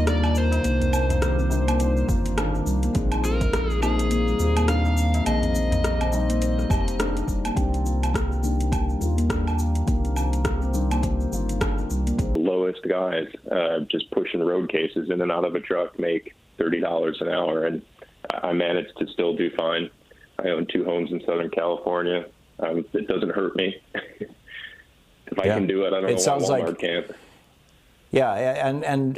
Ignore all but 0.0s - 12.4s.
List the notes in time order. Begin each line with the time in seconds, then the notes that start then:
Already playing: D#2 C3 D#3 A#3 D4 F4 F5
0.07 D4 D5, cross-stick, closed hi-hat, shaker
0.24 tabla na, low woodblock, shaker
0.35 C5, shaker
0.52 closed hi-hat, tabla na, tabla tin, shaker
0.62 C2 D#3 A#3 D4, closed hi-hat, shaker
0.80 C4, closed hi-hat, tabla ge, shaker
0.93 C4, low woodblock, shaker
1.09 closed hi-hat, tabla na, tabla tin, tabla ge, shaker
1.22 G4, cross-stick, closed hi-hat, shaker
1.39 C4, shaker
1.49 D#3 G3 A#3 D4, tabla na, tabla tin, shaker
1.68 A#3, closed hi-hat, low woodblock, shaker
1.80 C5, closed hi-hat, shaker
1.97 shaker
2.06 G1 D#3 A#3 F4, kick, tabla na, tabla ge, shaker
2.26 closed hi-hat, shaker
2.38 D4, cross-stick, closed hi-hat, low woodblock, shaker
2.54 tabla na, shaker
2.66 C2 G3, shaker
2.83 A#3, closed hi-hat, shaker
2.93 A#1 A#2 G#3 C4, kick, closed hi-hat, shaker
2.97 D#4
3.12 closed hi-hat, low woodblock, shaker
3.24 F4 A#4, shaker
3.41 kick, closed hi-hat, tabla tin, tabla ge, shaker
3.53 cross-stick, closed hi-hat, shaker
3.70 G#4, shaker
3.81 G#3 A#3 C4 D#4 G#4, tabla na, tabla tin, low woodblock, shaker
3.99 closed hi-hat, shaker
4.11 A#3, closed hi-hat, shaker
4.28 G3, shaker
4.39 D#2 C4 F4 G4, tabla na, shaker
4.57 A#3, closed hi-hat, low woodblock, shaker
4.68 D4 F5, cross-stick, closed hi-hat, shaker
4.85 tabla na, shaker
4.97 shaker
5.14 closed hi-hat, tabla na, tabla tin, shaker
5.24 A#1 G#3 A#3 C4 D#5, closed hi-hat, low woodblock, shaker
5.28 D#3
5.42 C4, closed hi-hat, tabla ge, shaker
5.55 C4, shaker
5.71 closed hi-hat, tabla na, tabla tin, tabla ge, shaker
5.84 G4, cross-stick, closed hi-hat, shaker
6.01 C4, closed hi-hat, low woodblock, shaker
6.12 G3 C4 D#4, tabla na, tabla tin, shaker
6.29 A#3, closed hi-hat, shaker
6.42 C5, closed hi-hat, shaker
6.59 cross-stick, shaker
6.70 F1 C4 G4, kick, tabla na, tabla ge, low woodblock, shaker
6.88 closed hi-hat, shaker
6.99 D4, cross-stick, closed hi-hat, shaker
7.16 closed hi-hat, tabla na, shaker
7.28 F1 G3, kick, shaker
7.45 A#3, closed hi-hat, low woodblock, shaker
7.54 C2 D#3 A#3 C4 D4 G4 G5, kick, closed hi-hat, shaker
7.74 closed hi-hat, shaker
7.86 F4, shaker
8.03 closed hi-hat, low woodblock, shaker
8.14 kick, cross-stick, closed hi-hat, shaker
8.32 shaker
8.42 D#3 A#3 D4, shaker
8.61 closed hi-hat, shaker
8.72 A#3, kick, closed hi-hat, low woodblock, shaker
8.89 G3, shaker
8.99 D#2 D#3 A#3 F4, shaker
9.03 F4
9.18 A#3, closed hi-hat, shaker
9.30 D4, kick, cross-stick, closed hi-hat, shaker
9.47 low woodblock, shaker
9.59 shaker
9.75 closed hi-hat, shaker
9.85 C2 D#3 A#3 D4, kick, closed hi-hat, shaker
10.05 C4, closed hi-hat, shaker
10.16 C4, low woodblock, shaker
10.33 closed hi-hat, shaker
10.45 G4, kick, cross-stick, closed hi-hat, shaker
10.62 C4, shaker
10.73 D#3 G3 A#3 D4, shaker
10.91 A#3, closed hi-hat, low woodblock, shaker
11.03 C5, kick, closed hi-hat, shaker
11.20 shaker
11.30 G1 D#3 A#3, shaker
11.34 F4
11.49 closed hi-hat, shaker
11.61 D4, kick, cross-stick, closed hi-hat, low woodblock, shaker
11.78 shaker
11.90 C2 G3, shaker
12.07 A#3, closed hi-hat, shaker
12.16 A#1 D#3 G#3 C4, kick, closed hi-hat, shaker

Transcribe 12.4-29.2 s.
lowest guys uh, just pushing road cases in and out of a truck make thirty dollars an hour, and I managed to still do fine. I own two homes in Southern California. Um, it doesn't hurt me. if I Yeah. can do it, I don't It know sounds why Walmart like- can't. Yeah, and and